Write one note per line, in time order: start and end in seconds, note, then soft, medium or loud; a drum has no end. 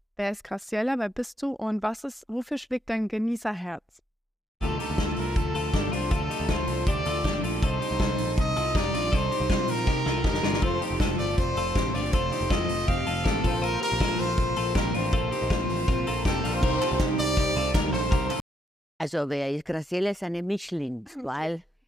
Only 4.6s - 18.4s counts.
4.60 4.77 D2 medium
4.60 4.80 D3 medium
4.60 4.81 F3 medium
4.60 4.80 A3 medium
4.60 4.78 D4 medium
4.60 4.80 F4 medium
4.60 4.79 A4 medium
4.60 4.80 A4 medium
4.60 kick loud
4.60 closed hi-hat medium
4.79 4.97 F3 soft
4.79 4.98 A3 soft
4.79 4.98 D4 soft
4.79 4.99 D#4 medium
4.79 4.98 G4 medium
4.79 5.20 A4 medium
4.79 open hi-hat medium
4.90 4.97 D2 medium
4.98 5.14 D2 medium
4.98 5.17 D3 medium
4.98 5.17 F3 medium
4.98 5.17 A3 medium
4.98 5.15 D4 medium
4.98 5.52 F4 medium
4.98 5.52 A4 medium
4.98 kick medium
4.98 snare loud
4.98 closed hi-hat medium
5.16 5.36 C2 medium
5.16 5.36 F3 soft
5.16 5.37 A3 soft
5.16 5.36 D4 medium
5.16 5.38 A#4 medium
5.16 open hi-hat medium
5.36 5.52 D2 medium
5.36 5.73 D3 soft
5.36 5.73 F3 medium
5.36 5.74 A3 medium
5.36 5.75 D4 medium
5.36 5.95 A4 medium
5.36 kick loud
5.36 closed hi-hat medium
5.54 5.70 D2 loud
5.54 5.74 F4 medium
5.54 5.73 A4 medium
5.54 open hi-hat medium
5.73 5.89 G1 medium
5.73 5.93 D3 medium
5.73 5.93 F3 medium
5.73 5.93 A3 medium
5.73 5.91 D4 medium
5.73 5.93 G4 medium
5.73 kick medium
5.73 snare medium
5.73 closed hi-hat medium
5.92 6.08 C2 medium
5.92 6.12 A3 soft
5.92 6.12 D4 soft
5.92 6.12 D4 medium
5.92 6.10 F4 medium
5.92 6.13 C5 medium
5.92 open hi-hat medium
5.96 6.12 F3 soft
6.11 6.27 D2 medium
6.11 6.31 D3 medium
6.11 6.31 F3 medium
6.11 6.31 A3 medium
6.11 6.30 D4 medium
6.11 6.30 F4 medium
6.11 6.30 A4 medium
6.11 6.52 A4 medium
6.11 kick loud
6.11 closed hi-hat medium
6.30 6.50 A3 soft
6.30 6.50 D4 soft
6.30 6.49 D#4 medium
6.30 6.49 G4 medium
6.30 open hi-hat medium
6.35 6.49 F3 soft
6.40 6.48 D2 medium
6.49 6.65 D2 medium
6.49 6.68 D3 medium
6.49 6.69 F3 medium
6.49 6.69 A3 medium
6.49 6.68 D4 medium
6.49 6.85 F4 medium
6.49 6.85 A4 medium
6.49 6.87 C5 medium
6.49 kick medium
6.49 snare loud
6.49 closed hi-hat medium
6.67 6.83 C2 medium
6.67 6.88 A3 soft
6.67 6.87 D4 medium
6.67 open hi-hat medium
6.72 6.87 F3 soft
6.87 7.02 D2 medium
6.87 7.24 D3 soft
6.87 7.24 F3 medium
6.87 7.25 A3 medium
6.87 7.06 D4 medium
6.87 7.26 D4 medium
6.87 7.06 G4 medium
6.87 7.40 D5 medium
6.87 kick loud
6.87 closed hi-hat medium
7.05 7.26 D2 loud
7.05 7.25 F4 medium
7.05 7.25 A4 medium
7.05 open hi-hat medium
7.24 7.40 G1 medium
7.24 7.44 D3 medium
7.24 7.44 F3 medium
7.24 7.44 A3 medium
7.24 7.44 D4 medium
7.24 7.42 D4 medium
7.24 7.43 G4 medium
7.24 kick medium
7.24 snare medium
7.24 closed hi-hat medium
7.43 7.59 A#1 medium
7.43 7.64 F3 soft
7.43 7.63 A3 medium
7.43 7.62 D4 medium
7.43 7.63 F4 medium
7.43 7.62 A4 medium
7.43 open hi-hat medium
7.62 7.78 C2 loud
7.62 7.82 C3 medium
7.62 7.82 G3 medium
7.62 7.82 C4 medium
7.62 7.81 D#4 medium
7.62 7.79 D#4 medium
7.62 7.80 A4 loud
7.62 8.35 C5 medium
7.62 kick loud
7.62 closed hi-hat medium
7.81 7.99 G3 soft
7.81 8.00 C4 soft
7.81 8.00 D#4 soft
7.81 8.00 D#4 medium
7.81 8.00 G4 medium
7.81 open hi-hat medium
7.91 7.98 C2 medium
7.99 8.15 C2 medium
7.99 8.18 C3 medium
7.99 8.19 G3 medium
7.99 8.19 C4 medium
7.99 8.53 D#4 medium
7.99 8.17 D#4 medium
7.99 8.53 A4 medium
7.99 kick loud
7.99 snare loud
7.99 closed hi-hat medium
8.18 8.38 A#1 medium
8.18 8.37 G3 medium
8.18 8.38 C4 medium
8.18 8.37 D#4 medium
8.18 open hi-hat medium
8.36 8.53 C2 loud
8.36 8.73 C3 medium
8.36 8.74 G3 medium
8.36 8.76 C4 medium
8.36 8.76 D#4 medium
8.36 kick loud
8.36 closed hi-hat medium
8.40 8.78 D#5 loud
8.56 8.72 C2 loud
8.56 8.75 F4 medium
8.56 8.75 A4 medium
8.56 open hi-hat medium
8.74 8.91 F1 medium
8.74 8.94 C3 medium
8.74 8.94 G3 medium
8.74 8.95 C4 medium
8.74 8.94 D#4 medium
8.74 8.93 D#4 medium
8.74 8.94 G4 medium
8.74 9.16 D5 medium
8.74 kick loud
8.74 snare medium
8.74 closed hi-hat medium
8.94 9.09 A#1 medium
8.94 9.11 G3 soft
8.94 9.12 C4 soft
8.94 9.13 D4 medium
8.94 9.13 D#4 soft
8.94 9.13 F4 medium
8.94 open hi-hat medium
9.12 9.28 C2 medium
9.12 9.31 C3 medium
9.12 9.31 G3 medium
9.12 9.31 C4 medium
9.12 9.31 D#4 medium
9.12 9.29 D#4 loud
9.12 9.31 A4 medium
9.12 9.71 C5 medium
9.12 kick loud
9.12 closed hi-hat medium
9.30 9.50 G3 soft
9.30 9.50 C4 medium
9.30 9.49 D#4 soft
9.30 9.50 D#4 medium
9.30 9.49 G4 medium
9.30 open hi-hat medium
9.40 9.48 C2 loud
9.49 9.68 C2 medium
9.49 9.69 C3 medium
9.49 9.69 G3 medium
9.49 9.86 C4 medium
9.49 9.69 C4 medium
9.49 9.67 D#4 medium
9.49 9.85 F4 medium
9.49 kick medium
9.49 snare loud
9.49 closed hi-hat medium
9.68 9.87 A#1 medium
9.68 9.87 C4 soft
9.68 9.88 D#4 soft
9.68 10.26 A#4 loud
9.68 open hi-hat medium
9.72 9.87 G3 soft
9.86 10.03 C2 loud
9.86 10.24 C3 medium
9.86 10.25 G3 medium
9.86 10.26 C4 medium
9.86 10.07 D#4 medium
9.86 10.26 D#4 medium
9.86 10.06 G4 medium
9.86 kick loud
9.86 snare soft
10.06 10.22 C2 loud
10.06 10.24 F4 medium
10.06 10.25 A4 medium
10.06 snare medium
10.24 10.40 F1 medium
10.24 10.44 C3 medium
10.24 10.45 G3 medium
10.24 10.45 C4 medium
10.24 10.44 D#4 medium
10.24 10.43 D#4 medium
10.24 10.43 G4 medium
10.24 10.65 A#4 medium
10.24 kick loud
10.24 snare medium
10.34 snare medium
10.43 10.59 G1 medium
10.43 10.63 G3 soft
10.43 10.63 C4 soft
10.43 10.63 D4 medium
10.43 10.63 D#4 soft
10.43 10.62 F4 medium
10.43 snare loud
10.53 snare medium
10.62 10.78 F1 medium
10.62 10.82 F2 medium
10.62 10.82 C3 medium
10.62 10.82 F3 medium
10.62 10.82 A3 medium
10.62 10.80 C4 medium
10.62 13.40 F4 medium
10.62 10.81 F4 medium
10.62 10.82 A4 medium
10.62 13.41 A4 medium
10.62 10.82 C5 medium
10.62 13.42 C5 medium
10.62 kick loud
10.62 closed hi-hat medium
10.81 11.01 F3 soft
10.81 11.01 A3 soft
10.81 11.00 C4 medium
10.81 11.01 D#4 medium
10.81 11.00 G4 medium
10.81 open hi-hat medium
10.91 10.99 F1 medium
11.00 11.16 F1 medium
11.00 11.19 F2 medium
11.00 11.20 C3 medium
11.00 11.20 F3 medium
11.00 11.19 A3 medium
11.00 11.18 C4 medium
11.00 11.54 F4 medium
11.00 11.54 A4 medium
11.00 kick loud
11.00 snare loud
11.00 closed hi-hat medium
11.19 11.34 G1 medium
11.19 11.37 F3 soft
11.19 11.39 A3 soft
11.19 11.38 C4 medium
11.19 11.37 D5 loud
11.19 open hi-hat medium
11.37 11.53 F1 loud
11.37 11.75 C3 soft
11.37 11.76 F3 medium
11.37 11.77 A3 medium
11.37 11.78 C4 medium
11.37 11.96 C5 medium
11.37 kick loud
11.37 closed hi-hat medium
11.56 11.72 F1 loud
11.56 11.76 F4 medium
11.56 11.76 A4 medium
11.56 open hi-hat medium
11.75 11.91 A1 medium
11.75 11.95 F2 medium
11.75 11.95 C3 medium
11.75 11.95 F3 medium
11.75 11.94 A3 medium
11.75 11.95 C4 medium
11.75 11.92 C4 medium
11.75 11.94 G4 medium
11.75 kick loud
11.75 snare medium
11.75 closed hi-hat medium
11.93 12.13 G1 medium
11.93 12.13 F3 soft
11.93 12.14 A3 soft
11.93 12.13 C4 soft
11.93 12.14 D4 medium
11.93 12.13 F4 medium
11.93 12.14 D5 medium
11.93 open hi-hat medium
12.12 12.29 F1 medium
12.12 12.32 F2 medium
12.12 12.32 C3 medium
12.12 12.33 F3 medium
12.12 12.32 A3 medium
12.12 12.31 C4 medium
12.12 12.31 F4 medium
12.12 12.32 A4 medium
12.12 12.50 C5 medium
12.12 kick loud
12.12 closed hi-hat medium
12.32 12.51 F3 soft
12.32 12.52 A3 soft
12.32 12.51 C4 medium
12.32 12.51 D#4 medium
12.32 12.51 G4 medium
12.32 open hi-hat medium
12.41 12.49 F1 loud
12.50 12.66 F1 medium
12.50 12.70 F2 medium
12.50 12.70 C3 medium
12.50 12.70 F3 medium
12.50 12.71 A3 medium
12.50 12.69 C4 medium
12.50 12.86 F4 medium
12.50 12.86 A4 medium
12.50 12.90 D#5 medium
12.50 kick loud
12.50 snare loud
12.50 closed hi-hat medium
12.68 12.84 F1 medium
12.68 12.90 A3 soft
12.68 12.89 C4 soft
12.68 open hi-hat medium
12.74 12.89 F3 soft
12.88 13.04 F1 loud
12.88 13.25 C3 medium
12.88 13.27 F3 medium
12.88 13.26 A3 medium
12.88 13.07 C4 medium
12.88 13.28 C4 medium
12.88 13.07 G4 medium
12.88 13.27 F5 loud
12.88 kick loud
12.88 closed hi-hat medium
13.07 13.22 F1 medium
13.07 13.24 F4 medium
13.07 13.26 A4 medium
13.07 open hi-hat medium
13.24 13.41 A1 medium
13.24 13.45 F2 medium
13.24 13.45 C3 medium
13.24 13.46 F3 medium
13.24 13.46 A3 medium
13.24 13.44 C4 medium
13.24 13.43 C4 medium
13.24 13.44 G4 medium
13.24 13.65 A4 medium
13.24 kick medium
13.24 snare medium
13.24 closed hi-hat medium
13.44 13.75 A#1 medium
13.44 13.64 A#3 soft
13.44 13.63 C4 medium
13.44 16.40 F4 medium
13.44 13.61 F4 medium
13.44 13.62 A4 medium
13.44 16.41 A#4 medium
13.44 16.41 C5 medium
13.44 kick loud
13.44 open hi-hat medium
13.48 13.64 F3 soft
13.62 13.82 A#2 medium
13.62 13.83 F3 medium
13.62 13.83 A#3 loud
13.62 13.81 F4 medium
13.62 13.82 A#4 loud
13.62 13.80 C5 loud
13.62 closed hi-hat medium
13.66 13.81 C4 loud
13.81 14.02 A#3 medium
13.81 14.01 C4 medium
13.81 14.01 G4 medium
13.81 14.00 A#4 medium
13.81 14.21 A#4 loud
13.81 open hi-hat medium
13.86 14.01 F3 soft
13.92 13.99 A#1 loud
14.00 14.16 A#1 medium
14.00 14.20 A#2 medium
14.00 14.20 F3 medium
14.00 14.21 A#3 medium
14.00 14.20 C4 medium
14.00 14.54 F4 medium
14.00 14.53 A4 medium
14.00 kick loud
14.00 snare loud
14.00 closed hi-hat medium
14.18 14.35 A#1 medium
14.18 14.40 A#3 soft
14.18 14.39 C4 medium
14.18 14.78 C5 loud
14.18 open hi-hat medium
14.24 14.39 F3 soft
14.38 14.53 A#1 loud
14.38 14.74 A#2 medium
14.38 14.75 F3 medium
14.38 14.75 A#3 medium
14.38 kick loud
14.38 closed hi-hat medium
14.42 14.77 C4 medium
14.56 14.73 A#1 loud
14.56 14.74 F4 medium
14.56 14.76 A4 medium
14.56 open hi-hat medium
14.75 14.91 A#1 medium
14.75 14.94 A#2 medium
14.75 14.95 F3 medium
14.75 14.95 A#3 medium
14.75 14.94 C4 medium
14.75 14.93 C4 medium
14.75 14.94 G4 medium
14.75 14.97 A#4 medium
14.75 kick medium
14.75 snare loud
14.75 closed hi-hat medium
14.94 15.10 A1 medium
14.94 15.12 F3 soft
14.94 15.13 A#3 soft
14.94 15.13 C4 medium
14.94 15.14 D4 medium
14.94 15.13 F4 medium
14.94 16.26 C5 medium
14.94 open hi-hat medium
15.13 15.29 A#1 loud
15.13 15.32 A#2 medium
15.13 15.32 F3 medium
15.13 15.33 A#3 medium
15.13 15.31 C4 medium
15.13 15.31 F4 medium
15.13 15.32 A4 loud
15.13 kick loud
15.13 closed hi-hat medium
15.31 15.51 F3 soft
15.31 15.51 A#3 soft
15.31 15.51 C4 medium
15.31 15.50 D#4 medium
15.31 15.50 G4 medium
15.31 open hi-hat medium
15.42 15.50 A#1 medium
15.50 15.66 A#1 medium
15.50 15.69 A#2 medium
15.50 15.70 F3 medium
15.50 15.70 A#3 medium
15.50 15.86 C4 medium
15.50 15.69 C4 medium
15.50 15.86 F4 medium
15.50 kick loud
15.50 snare loud
15.50 closed hi-hat medium
15.69 15.84 A1 medium
15.69 15.89 A#3 medium
15.69 15.88 C4 medium
15.69 open hi-hat medium
15.73 15.88 F3 soft
15.88 16.03 A#1 loud
15.88 16.24 A#2 medium
15.88 16.26 F3 medium
15.88 16.26 A#3 medium
15.88 16.07 C4 medium
15.88 16.28 C4 medium
15.88 16.07 F4 medium
15.88 kick loud
15.88 closed hi-hat medium
16.07 16.23 A#1 medium
16.07 16.25 F4 medium
16.07 16.26 A4 medium
16.07 16.25 A#5 medium
16.07 open hi-hat medium
16.25 16.41 F1 medium
16.25 16.44 A#2 medium
16.25 16.45 F3 medium
16.25 16.45 A#3 medium
16.25 16.44 C4 medium
16.25 16.43 G4 medium
16.25 16.56 A4 medium
16.25 16.43 G5 medium
16.25 kick medium
16.25 snare medium
16.25 closed hi-hat medium
16.44 16.59 A#1 medium
16.44 16.64 A#3 medium
16.44 16.63 C4 medium
16.44 16.63 D4 medium
16.44 16.63 F4 medium
16.44 16.62 F5 medium
16.44 open hi-hat medium
16.48 16.64 F3 soft
16.54 17.00 C5 medium
16.61 16.78 C2 loud
16.61 16.82 C3 medium
16.61 16.82 G3 loud
16.61 18.40 C4 medium
16.61 18.40 D#4 medium
16.61 18.40 G4 medium
16.61 16.82 G4 medium
16.61 16.81 A#4 medium
16.61 18.40 C5 medium
16.61 kick loud
16.61 crash loud
16.65 16.82 C4 medium
16.65 16.80 D#4 medium
16.81 17.37 G3 medium
16.81 17.37 C4 medium
16.81 17.39 D#4 medium
16.81 17.00 F4 medium
16.81 17.00 A4 medium
16.81 clap medium
16.81 open hi-hat medium
16.92 16.99 C2 loud
17.00 17.36 D#4 medium
17.00 17.35 G4 medium
17.00 kick loud
17.00 snare loud
17.00 clap medium
17.00 closed hi-hat medium
17.18 17.34 C2 medium
17.18 17.71 D5 loud
17.18 open hi-hat medium
17.37 17.53 C2 loud
17.37 17.56 C3 medium
17.37 17.56 G3 medium
17.37 17.57 C4 medium
17.37 17.57 D#4 medium
17.37 17.54 D#4 medium
17.37 17.56 G4 medium
17.37 kick loud
17.37 closed hi-hat medium
17.56 17.71 C2 loud
17.56 17.74 G3 soft
17.56 17.75 C4 medium
17.56 17.74 D#4 medium
17.56 17.75 F4 medium
17.56 17.74 A4 medium
17.56 open hi-hat medium
17.74 17.90 D2 medium
17.74 18.11 C3 medium
17.74 18.12 G3 medium
17.74 18.13 C4 medium
17.74 18.14 D#4 medium
17.74 17.93 G4 medium
17.74 17.92 A#4 medium
17.74 kick loud
17.74 snare loud
17.74 clap medium
17.74 closed hi-hat medium
17.93 18.08 A#1 loud
17.93 18.12 A4 medium
17.93 18.40 C5 medium
17.93 18.11 C5 medium
17.93 open hi-hat medium
18.11 18.27 C2 loud
18.11 18.30 C3 medium
18.11 18.31 G3 medium
18.11 18.30 C4 loud
18.11 18.28 D#4 loud
18.11 18.30 G4 medium
18.11 18.29 A#4 loud
18.11 kick loud
18.11 closed hi-hat medium
18.29 18.40 G3 medium
18.29 18.40 C4 medium
18.29 18.40 D#4 medium
18.29 18.40 F4 medium
18.29 18.40 A4 medium
18.29 clap medium
18.29 open hi-hat medium